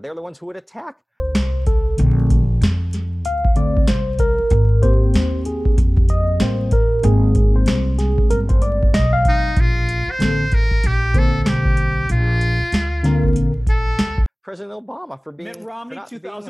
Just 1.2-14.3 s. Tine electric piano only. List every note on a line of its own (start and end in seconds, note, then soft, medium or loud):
1.20 1.63 C5 loud
1.67 1.96 A4 medium
1.98 2.42 D3 medium
1.98 2.43 A3 medium
1.98 2.43 C4 medium
3.26 3.58 F5 loud
3.56 3.85 D3 medium
3.56 3.85 A3 medium
3.56 3.85 C4 medium
3.56 3.86 D5 loud
3.88 4.21 C5 loud
4.20 4.85 A#4 loud
4.82 6.39 A#3 medium
4.82 6.40 C4 medium
4.82 7.31 G4 medium
4.82 5.42 C5 medium
5.46 5.75 G#4 medium
6.10 6.42 D#5 medium
6.41 6.69 G3 medium
6.41 6.69 A#3 medium
6.41 6.70 C4 medium
6.41 6.74 C5 medium
6.73 7.05 A#4 medium
7.03 9.52 G#3 medium
7.03 9.52 A#3 medium
7.03 9.52 C4 medium
7.03 7.56 G#4 medium
7.56 7.96 C5 medium
7.99 8.28 G#4 medium
8.30 8.39 A#4 loud
8.49 8.62 C5 medium
8.62 8.94 D5 loud
8.94 9.11 D#5 loud
9.13 9.54 F5 loud
10.19 10.43 D3 medium
10.19 10.44 A#3 medium
10.19 10.44 C4 medium
10.19 10.44 A4 medium
11.14 12.04 D3 medium
11.14 12.04 A#3 medium
11.14 12.04 C4 medium
11.14 12.05 C5 medium
13.03 13.50 D3 medium
13.03 13.51 A#3 medium
13.03 13.51 C4 medium
13.03 13.51 A#4 medium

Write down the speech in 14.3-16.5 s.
President Obama for being Mitt for Romney, not being harder.